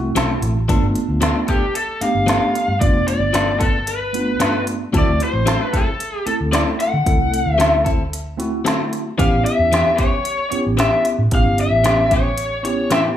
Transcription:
Already playing: C2 A3 C4 E4 F#4
0.15 B1 F#3 C4 E4 A4, snare, closed hi-hat
0.41 A1, closed hi-hat
0.68 F3 A3 B3 D4 F4 A4, kick, closed hi-hat
0.83 G1
0.95 closed hi-hat
1.09 D2
1.21 F3 B3 D4 A4, snare, closed hi-hat
1.47 B3 D4 G4 A4, kick, closed hi-hat
1.75 A4, closed hi-hat
2.01 A3 B3 D4 G4 F5, muted fingered electric bass stroke, closed hi-hat
2.15 G1
2.26 F3 B3 D4 A4, snare, closed hi-hat
2.55 closed hi-hat
2.68 G2
2.80 G1 A3 B3 D4 F4 D5, kick, closed hi-hat
2.94 F1
3.08 D5, closed hi-hat
3.20 G1
3.33 F3 B3 D4 A4, snare, closed hi-hat
3.60 B3 D4 A4, kick, closed hi-hat
3.87 B4, closed hi-hat
4.13 A3 B3 D4 F4, closed hi-hat
4.40 G2 F3 B3 D4 A4, snare, closed hi-hat
4.67 closed hi-hat
4.92 D2 F#3 A3 C4 E4 F#4 A4, kick, closed hi-hat
4.98 D5
5.08 D2
5.20 C5, closed hi-hat
5.33 A1
5.46 F#3 C4 E4 A4, snare, closed hi-hat
5.63 B4
5.73 C4 E4 A4, kick, closed hi-hat
6.00 closed hi-hat
6.26 A3 C4 E4 A4, muted fingered electric bass stroke, closed hi-hat
6.41 D2
6.52 F#3 C4 E4 A4 D5, snare, closed hi-hat
6.80 F#5, closed hi-hat
6.93 D3
7.06 D2 A3 C4 E4 A4, kick, closed hi-hat
7.19 C2
7.34 closed hi-hat
7.46 D2
7.52 E5
7.58 F#3 C4 E4 A4, snare, closed hi-hat
7.85 C4 E4 A4, kick, closed hi-hat
8.13 closed hi-hat
8.37 A3 C4 E4 F#4, closed hi-hat
8.65 D3 F#3 C4 E4 A4, snare, closed hi-hat
8.93 closed hi-hat
9.17 A1 E3 B3 C#4 E4 G4 F5, kick, closed hi-hat
9.32 A1
9.45 E5, closed hi-hat
9.59 E2
9.72 E3 B3 C#4 G4, snare, closed hi-hat
9.97 B3 C#4 G4 C#5, kick, closed hi-hat
10.25 closed hi-hat
10.50 B3 C#4 E4 G4 C#5, muted fingered electric bass stroke, closed hi-hat
10.66 A1
10.77 E3 B3 C#4 G4 E5, snare, closed hi-hat
11.05 closed hi-hat
11.18 A2
11.31 A1 B3 C#4 E4 G4 F5, kick, closed hi-hat
11.45 G1
11.58 E5, closed hi-hat
11.71 A1
11.84 E3 B3 C#4 G4, snare, closed hi-hat
12.11 B3 C#4 G4 C#5, kick, closed hi-hat
12.38 closed hi-hat
12.63 B3 C#4 E4 G4 C#5, closed hi-hat
12.90 A2 E3 B3 C#4 G4 E5, snare, closed hi-hat

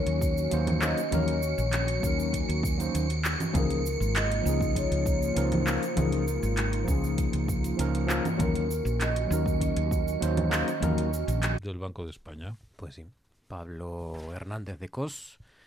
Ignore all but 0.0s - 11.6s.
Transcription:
Already playing: D#3 F#3 A#3 C#4 D#4 F#4 A#4 C#5 C#7
0.06 D#2, closed hi-hat
0.21 kick, cabasa
0.38 cabasa
0.50 D#2 F#3 A#3 C#4 D#4 C5, closed hi-hat, cabasa
0.67 closed hi-hat, low conga
0.80 F#3 A#3 C#4 D#4 C5 D#5, clap, cabasa
0.98 closed hi-hat, cabasa
1.11 D#2 F#3 A#3 C#4 D#4 A#4 C#5, closed hi-hat, low conga, cabasa
1.28 closed hi-hat
1.43 cabasa
1.58 A#1, cabasa
1.73 clap, closed hi-hat, cabasa
1.88 closed hi-hat
2.00 D#2 F#3 A#3 C#4, kick
2.04 D#4 A#4, cabasa
2.20 cabasa
2.33 kick, closed hi-hat, cabasa
2.49 D#2, closed hi-hat
2.63 kick, cabasa
2.77 F#3 A#3 C#4 D#4 C5, closed hi-hat, cabasa
2.94 D#2, closed hi-hat, cabasa
3.10 closed hi-hat
3.25 clap, cabasa
3.40 closed hi-hat, low conga, cabasa
3.53 C#2 C#3 F3 A#3 C#4 D#4 F4 G#4 A#4, kick, closed hi-hat, low conga, cabasa
3.70 closed hi-hat
3.86 cabasa
4.00 G#1, cabasa
4.16 D#5, clap, closed hi-hat, cabasa
4.32 closed hi-hat
4.42 C#2 F3 A#3 C#4
4.47 D#4 G#4, cabasa
4.61 kick, cabasa
4.75 C#5, kick, closed hi-hat, cabasa
4.91 C#2, closed hi-hat
5.06 kick, cabasa
5.22 cabasa
5.34 C#2 F3 A#3 C#4 D#4 A#4 C5, closed hi-hat, cabasa
5.52 closed hi-hat, low conga
5.65 F3 A#3 C#4 D#4 A#4, clap, cabasa
5.83 closed hi-hat, cabasa
5.95 C#2 F3 A#3 C#4 D#4 G#4 A#4, closed hi-hat, low conga, cabasa
6.12 closed hi-hat
6.28 cabasa
6.43 G#1, cabasa
6.57 clap, closed hi-hat, cabasa
6.73 closed hi-hat
6.84 C#2 F3 A#3 C#4, kick, cabasa
6.90 D#4 G#4
7.04 cabasa
7.18 kick, closed hi-hat, cabasa
7.33 C#2, closed hi-hat
7.48 kick, cabasa
7.64 closed hi-hat, cabasa
7.77 C#2 F3 A#3 C#4 D#4 A#4, closed hi-hat, cabasa
7.95 closed hi-hat
8.07 F3 A#3 C#4 D#4 A#4, clap, cabasa
8.25 closed hi-hat, low conga, cabasa
8.38 D#2 D#3 F#3 A#3 C#4 D#4 F#4 A#4, kick, closed hi-hat, low conga, cabasa
8.55 closed hi-hat
8.71 cabasa
8.85 A#1, cabasa
9.01 D#5, clap, closed hi-hat, cabasa
9.16 closed hi-hat
9.27 D#2 F#3 A#3 C#4
9.32 D#4 A#4, cabasa
9.46 kick, cabasa
9.61 D#5, kick, closed hi-hat, cabasa
9.76 D#2, closed hi-hat
9.91 kick, cabasa
10.08 cabasa
10.19 D#2 F#3 A#3 C#4 D#4 C5, closed hi-hat, cabasa
10.37 closed hi-hat, low conga
10.50 F#3 A#3 C#4 D#4 C5, clap, cabasa
10.68 closed hi-hat, cabasa
10.80 D#2 F#3 A#3 C#4 D#4 A#4, closed hi-hat, low conga, cabasa
10.98 closed hi-hat
11.14 cabasa
11.28 A#1, closed hi-hat, cabasa
11.43 clap, closed hi-hat, cabasa

